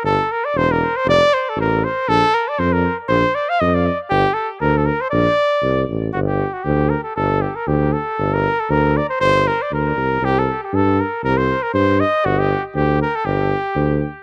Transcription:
X:1
M:2/4
L:1/16
Q:"Swing 16ths" 1/4=118
K:Bb
V:1 name="Cornet"
A2 B d c B2 c | d2 c A B2 c2 | A2 B d c B2 z | c2 d f e d2 z |
G2 A z B A B c | d6 z2 | [K:Gm] ^F G2 F G2 B A | A2 G B G2 A2- |
A B2 A B2 d c | c2 B d B4 | G A2 G A2 B2 | B c2 B c2 e2 |
^F G2 z G2 B A | G6 z2 |]
V:2 name="Tuba" clef=bass
G,,,2 z2 =E,,,4 | F,,,2 z2 A,,,4 | B,,,2 z2 F,,4 | B,,,2 z2 F,,4 |
G,,,2 z2 D,,4 | B,,,2 z2 C,,2 A,,,2 | [K:Gm] G,,,4 D,,4 | G,,,4 D,,4 |
G,,,4 D,,4 | G,,,4 D,,2 C,,2 | C,,4 G,,4 | C,,4 G,,4 |
G,,,4 D,,4 | G,,,4 D,,4 |]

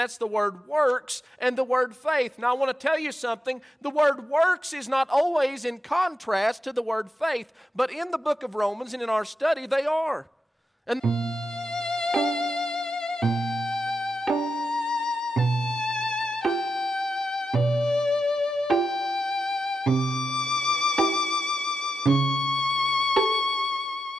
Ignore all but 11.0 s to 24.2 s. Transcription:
X:1
M:4/4
L:1/8
Q:1/4=55
K:Gdor
V:1 name="Violin"
f4 g2 b2 | a2 g2 d2 g2 | d'4 ^c'4 |]
V:2 name="Violin"
z2 G2 z2 G2 | z2 G2 z2 G2 | z2 G2 z2 A2 |]
V:3 name="Viola"
z2 D2 z2 D2 | z2 F2 z2 F2 | z2 E2 z2 G2 |]
V:4 name="Cello" clef=bass
B,,2 z2 B,,2 z2 | =B,,2 z2 B,,2 z2 | C,2 z2 ^C,2 z2 |]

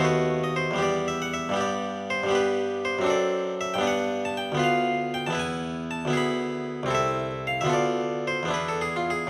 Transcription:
X:1
M:6/8
L:1/16
Q:3/8=78
K:G
V:1 name="Harpsichord"
B3 ^d c2 =d2 e f e2 | d4 c2 B4 c2 | d4 e g f3 a g2 | [K:Ephr] f4 g a ^g4 a2 |
b6 e4 f e | d4 c2 B A ^G F G2 |]
V:2 name="Harpsichord"
[^D,,A,B,F]6 [E,,G,B,G]6 | [G,,G,B,G]6 [G,,G,B,G]6 | [F,,CDA]6 [G,,B,DB]6 | [K:Ephr] [D,,B,FB]6 [E,,B,EB]6 |
[D,,B,E^G]6 [C,,CEA]6 | [D,,B,FA]6 [E,,B,DE]6 |]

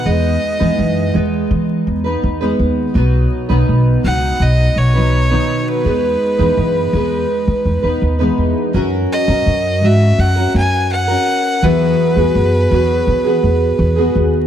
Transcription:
X:1
M:4/4
L:1/16
Q:1/4=83
K:Elyd
V:1 name="Fiddle"
d6 z8 z2 | z6 f2 d2 c4- c B- | B12 z4 | z2 d4 e2 f2 g2 f4 |
B12- B2 z2 |]
V:2 name="Steel-string acoustic guitar"
[G,B,DB]3 [E,G,B,DB]3 [G,B,DB]4- [G,B,DB] [B,DB]2 [G,B,DB]3 | [F,B,DB]3 [B,,D,F,B,DB]3 [F,B,DB]4- [F,B,DB] [F,B,DB]2 [B,,D,F,B,DB]3 | [G,B,DB]3 [E,G,B,DB]3 [G,B,DB]4- [G,B,DB] [B,DB]2 [E,G,B,DB]3 | [F,CFA]3 [CFA]3 [F,CFA]3 [CFA]4 [CFA]3 |
[E,F,B,FG]3 [B,FG]3 [F,B,FG]3 [B,FG]4 [B,FG]3 |]
V:3 name="Upright bass" clef=bass
E,,2 z E,, F,,2 E,,2 E,2 E,,2 E,,2 D,,2 | B,,,2 z B,,, B,,,2 C,,2 B,,,2 B,,,4 z2 | E,,2 z E,, F,,2 E,,2 z E, E,, E,, D,,2 E,, z | F,,2 z F,, F,,2 G,,2 F,,2 F,,4 z2 |
E,,2 z E,, F,,2 E,,2 E,2 E,,2 E,,2 D,,2 |]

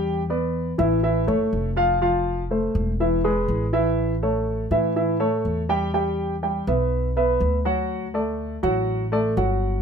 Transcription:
X:1
M:4/4
L:1/8
Q:1/4=122
K:Edor
V:1 name="Grand piano"
[G,Gg] [B,Bd]2 [E,Ee] [E,Ee] [A,Ac]2 [=F,=F=f] | [=F,=F=f]2 [A,A=c]2 [E,Ee] [^G,^GB]2 [E,Ee]- | [E,Ee] [A,Ac]2 [E,Ee] [E,Ee] [A,Ac]2 [G,Gg] | [G,Gg]2 [G,Gg] [B,Be]2 [B,Be]2 [F,Ff]- |
[F,Ff] [A,Ad]2 [F,Ff]2 [A,Ad] [F,Ff]2 |]
V:2 name="Upright bass" clef=bass
E,,3 A,,,2 F,,, =F,,,2- | =F,,,3 E,,,3 A,,,2- | A,,,3 A,,3 E,,2- | E,,3 B,,,3 D,,2- |
D,,3 A,,,3 G,,,2 |]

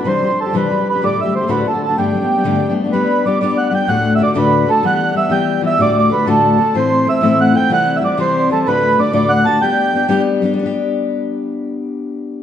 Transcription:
X:1
M:6/8
L:1/16
Q:3/8=126
K:G
V:1 name="Accordion"
c4 A2 B4 B2 | d2 e2 c2 B2 A2 A2 | G8- G2 z2 | B4 d2 d2 f3/2 f/2 g2 |
f3 e d2 B4 A2 | f4 e2 g4 e2 | d2 d2 B2 A6 | c4 e2 e2 f2 g2 |
f3 e d2 c4 A2 | B4 d2 d2 f2 a2 | g8 z4 | z12 |
z12 |]
V:2 name="Steel-string acoustic guitar"
[C,E,G,DG]2 [E,G,DG] [DG]2 [G,DG] [C,E,G,DG]2 [E,G,DG] [G,DG]2 [G,DG] | [D,,A,,D,G,A,G]2 [D,G,A,G] [D,G,A,G]2 [D,G,A,G] [D,,A,,D,A,DF]2 [D,A,DF] [D,A,DF]2 [D,A,DF] | [G,,D,G,A,B,D]2 [G,A,B,D] [G,A,B,D]2 [G,A,B,D] [G,,D,G,A,B,D]2 [G,A,B,D] [G,A,B,D]2 [G,A,B,D] | [G,B,DG]4 [G,B,DG]2 [G,B,DG]4 [G,B,DG]2 |
[D,,A,,D,A,DF]4 [D,A,DF]2 [D,,A,,D,A,DF]4 [D,A,DF]2 | [E,G,B,G]4 [E,G,B,G]2 [E,G,B,G]4 [E,G,B,G]2 | [D,,A,,D,A,DF]4 [D,A,DF]2 [D,,A,,D,A,DF]4 [D,A,DF]2 | [A,,E,A,CE]4 [E,A,CE]2 [A,,E,A,CE]4 [E,A,CE]2 |
[C,E,G,CE]4 [E,G,CE]2 [C,E,G,CE]4 [E,G,CE]2 | [D,,A,,D,A,DF]4 [D,A,DF]2 [D,,A,,D,A,DF]4 [D,A,DF]2 | [G,B,DG]4 [G,B,DG]2 [G,B,DG]4 [G,B,DG]2 | [G,B,DG]12- |
[G,B,DG]12 |]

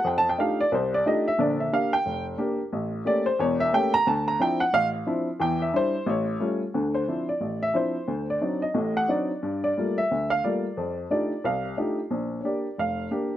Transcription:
X:1
M:4/4
L:1/8
Q:"Swing" 1/4=179
K:Dm
V:1 name="Upright piano"
(3g a g f d c d _e =e | d e f g2 z3 | z2 d c ^c e g b | a b g ^f =f z3 |
g e c2 ^c3 z | z c2 d2 e c2- | c d2 _e2 ^f d2- | d d2 e2 f d2- |
d z d2 f2 z2 | z2 [^cd]2 f2 z2 |]
V:2 name="Upright piano"
F,,2 [A,D_EFG] z C,,2 [A,DEFG] z | [B,,,D,]2 [B,DG] z F,,,2 [B,DG] z | A,,,2 [A,B,^CG] z [E,,,E,,]2 [A,B,CG] z | D,,2 [F,CDE] z A,,,2 [F,CDE] z |
[E,,E,]2 [G,DE] z A,,,2 [G,A,^C^E] z | [D,,D,]2 [F,CDE] z A,,,2 [F,CDE] z | D,,2 [^F,CD_E] z [A,,,A,,]2 [F,CDE] z | G,,2 [G,A,B,F] z D,,2 [G,A,B,F] z |
F,,2 [A,D_EFG] z C,,2 [A,DEFG] z | B,,,2 [B,DG] z F,,,2 [B,DG] z |]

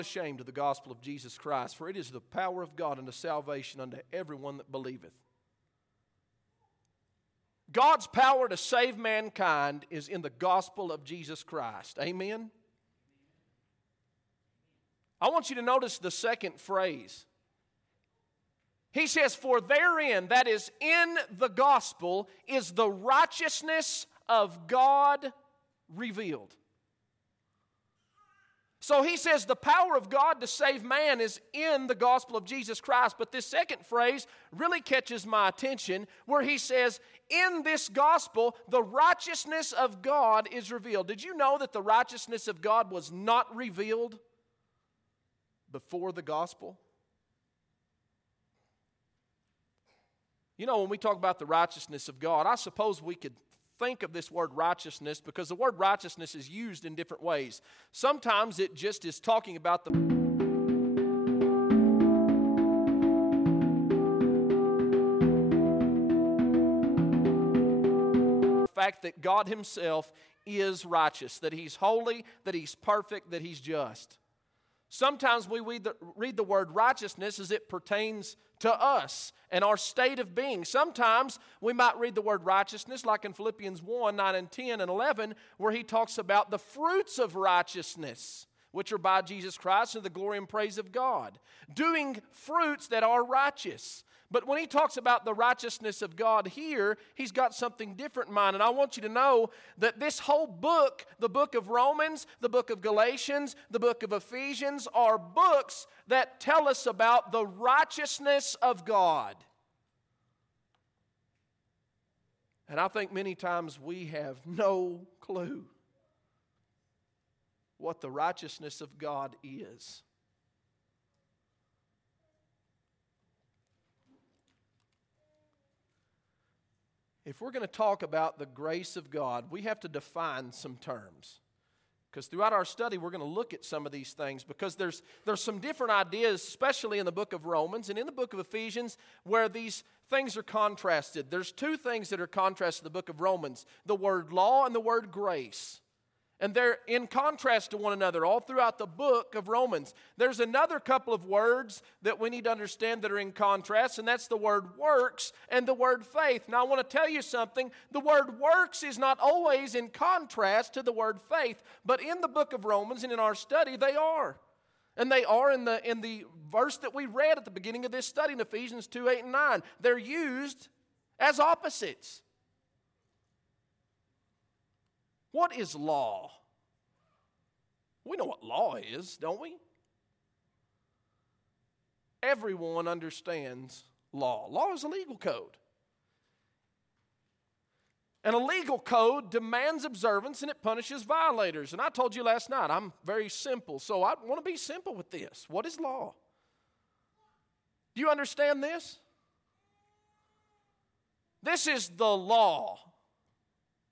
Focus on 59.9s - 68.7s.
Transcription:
X:1
M:3/4
L:1/16
Q:"Swing 16ths" 1/4=103
K:none
V:1 name="Handpan"
z B,2 G2 B,2 G2 B, G2 | ^C2 E2 C2 E2 C E2 C | z B,2 G2 B,2 G2 B, G2 | B,2 E2 B,2 E2 B, E2 ^C |
z B, G2 B,2 G2 B,2 G2 |]
V:2 name="Handpan" clef=bass
E,12 | A,12 | E,12 | E,12 |
E,12 |]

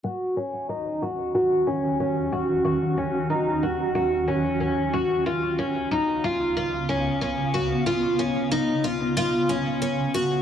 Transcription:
X:1
M:4/4
L:1/8
Q:1/4=92
K:Ebm
V:1 name="Twelve-string acoustic guitar"
G D E G G D D G | G D E G G D D G | F D E F F D D G | F D E F F D D G |]
V:2 name="Ambient pad" clef=bass
[E,,E,DG]8- | [E,,E,DG]8 | [D,,D,Cf]8- | [D,,D,Cf]8 |]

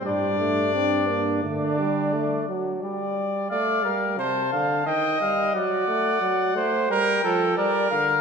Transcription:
X:1
M:4/4
L:1/8
Q:1/4=88
K:Gm
V:1 name="Trumpet"
d4 d3 z | d2 f2 a2 g f | ^f4 g2 d =f |]
V:2 name="Trumpet"
D4 D3 z | z2 d B c f e2 | d3 c B A B2 |]
V:3 name="Trombone" clef=bass
G, A, C B, A, G, A, ^F, | G,2 A, G, C, D, E, G, | ^F, A, F, A, G, =F, G, D, |]
V:4 name="Bass trombone" clef=bass
G,,4 D,3 z | z8 | z8 |]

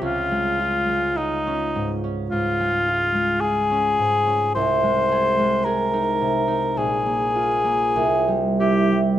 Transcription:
X:1
M:4/4
L:1/16
Q:1/4=53
K:Dblyd
V:1 name="Cor anglais"
F4 E3 z F4 A4 | c4 B4 A6 G2 |]
V:2 name="Harp"
[D,,A,F] A, F A, F D A,, D A,, A, F A, F D A,, D | C,, A, A A, A E C, E B,,, B, F B, C,, G, =E G, |]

